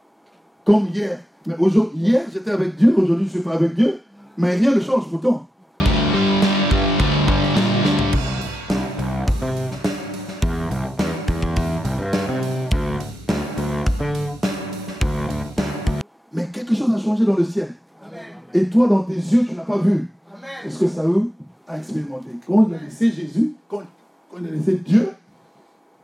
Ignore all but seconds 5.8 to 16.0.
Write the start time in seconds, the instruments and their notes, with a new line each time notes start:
5.85 picked electric bass D2, overdriven electric guitar G2 D3 G3, kick, crash
6.14 overdriven electric guitar G2 D3 G3, picked electric bass G3
6.42 overdriven electric guitar G2 D3 G3, snare, crash
6.70 overdriven electric guitar G2 D3 G3, picked electric bass G2, kick
6.98 picked electric bass D2, overdriven electric guitar G2 D3 G3, kick, crash
7.27 overdriven electric guitar G2 D3 G3, picked electric bass G2, kick
7.43 snare
7.55 overdriven electric guitar G2 D3 G3, picked electric bass A#2, snare, crash
7.84 picked electric bass D2, overdriven electric guitar G2 D3 G3, snare
7.99 floor tom
8.13 picked electric bass C2, kick, crash
8.41 open hi-hat
8.69 picked electric bass C2, snare, open hi-hat
8.98 picked electric bass C2, open hi-hat
9.28 kick, open hi-hat
9.42 picked electric bass C3
9.57 open hi-hat
9.71 snare
9.84 snare, open hi-hat
10.14 open hi-hat
10.28 snare
10.42 picked electric bass E2, kick, open hi-hat
10.70 picked electric bass C2, open hi-hat
10.99 picked electric bass E2, snare, open hi-hat
11.28 picked electric bass E2, kick, open hi-hat
11.42 kick
11.56 kick, open hi-hat
11.85 picked electric bass C2, open hi-hat
11.99 picked electric bass G2
12.13 snare, open hi-hat
12.28 picked electric bass C3
12.43 open hi-hat
12.71 picked electric bass D2, kick, open hi-hat
13.00 open hi-hat
13.29 picked electric bass D2, snare, open hi-hat
13.57 picked electric bass D2, open hi-hat
13.86 kick, open hi-hat
14.00 picked electric bass D3
14.15 open hi-hat
14.43 snare, open hi-hat
14.73 open hi-hat
14.88 snare
15.01 picked electric bass D2, kick, open hi-hat
15.29 picked electric bass D2, open hi-hat
15.58 picked electric bass D2, snare, open hi-hat
15.87 picked electric bass D2, kick, open hi-hat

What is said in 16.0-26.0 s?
Mais quelque chose a changé dans le ciel. Et toi, dans tes yeux, tu n'as pas vu. est ce que ça a expérimenté? Quand il a laissé Jésus, quand, quand il a laissé Dieu,